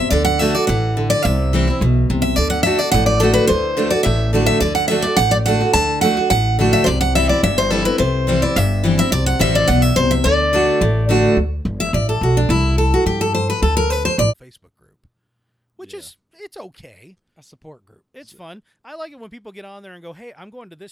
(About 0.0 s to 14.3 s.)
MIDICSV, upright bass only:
0, 0, Header, 1, 2, 480
1, 0, Start_track
1, 0, Tempo, 281426
1, 200, Time_signature, 4, 2, 24, 8
1, 24453, End_track
2, 0, Start_track
2, 0, Title_t, "Upright bass"
2, 0, Program_c, 0, 32
2, 196, Note_on_c, 0, 38, 92
2, 948, Note_off_c, 0, 38, 0
2, 1170, Note_on_c, 0, 33, 95
2, 1917, Note_off_c, 0, 33, 0
2, 2130, Note_on_c, 0, 36, 94
2, 2877, Note_off_c, 0, 36, 0
2, 3089, Note_on_c, 0, 35, 96
2, 3493, Note_off_c, 0, 35, 0
2, 3575, Note_on_c, 0, 36, 84
2, 3977, Note_off_c, 0, 36, 0
2, 4049, Note_on_c, 0, 38, 82
2, 4796, Note_off_c, 0, 38, 0
2, 5007, Note_on_c, 0, 33, 92
2, 5755, Note_off_c, 0, 33, 0
2, 5966, Note_on_c, 0, 38, 83
2, 6714, Note_off_c, 0, 38, 0
2, 6921, Note_on_c, 0, 33, 91
2, 7671, Note_off_c, 0, 33, 0
2, 7859, Note_on_c, 0, 38, 79
2, 8618, Note_off_c, 0, 38, 0
2, 8828, Note_on_c, 0, 33, 93
2, 9583, Note_off_c, 0, 33, 0
2, 9786, Note_on_c, 0, 38, 80
2, 10541, Note_off_c, 0, 38, 0
2, 10753, Note_on_c, 0, 33, 94
2, 11505, Note_off_c, 0, 33, 0
2, 11710, Note_on_c, 0, 36, 84
2, 12464, Note_off_c, 0, 36, 0
2, 12676, Note_on_c, 0, 31, 92
2, 13427, Note_off_c, 0, 31, 0
2, 13633, Note_on_c, 0, 36, 80
2, 14386, Note_off_c, 0, 36, 0
2, 14604, Note_on_c, 0, 31, 92
2, 15352, Note_off_c, 0, 31, 0
2, 15550, Note_on_c, 0, 36, 85
2, 15929, Note_off_c, 0, 36, 0
2, 16037, Note_on_c, 0, 33, 90
2, 16445, Note_off_c, 0, 33, 0
2, 16526, Note_on_c, 0, 35, 89
2, 16931, Note_off_c, 0, 35, 0
2, 16991, Note_on_c, 0, 36, 79
2, 17402, Note_off_c, 0, 36, 0
2, 17479, Note_on_c, 0, 38, 79
2, 18229, Note_off_c, 0, 38, 0
2, 18438, Note_on_c, 0, 33, 93
2, 19188, Note_off_c, 0, 33, 0
2, 19385, Note_on_c, 0, 38, 77
2, 19765, Note_off_c, 0, 38, 0
2, 19871, Note_on_c, 0, 31, 83
2, 20281, Note_off_c, 0, 31, 0
2, 20349, Note_on_c, 0, 33, 86
2, 20760, Note_off_c, 0, 33, 0
2, 20828, Note_on_c, 0, 35, 80
2, 21240, Note_off_c, 0, 35, 0
2, 21301, Note_on_c, 0, 36, 91
2, 22057, Note_off_c, 0, 36, 0
2, 22274, Note_on_c, 0, 43, 85
2, 23025, Note_off_c, 0, 43, 0
2, 23235, Note_on_c, 0, 38, 89
2, 23986, Note_off_c, 0, 38, 0
2, 24190, Note_on_c, 0, 33, 97
2, 24453, Note_off_c, 0, 33, 0
2, 24453, End_track
0, 0, End_of_file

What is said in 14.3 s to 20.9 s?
Facebook group. Which Yeah. is it's okay. A support group. It's fun. I like it when people get on there and go, "Hey, I'm going to this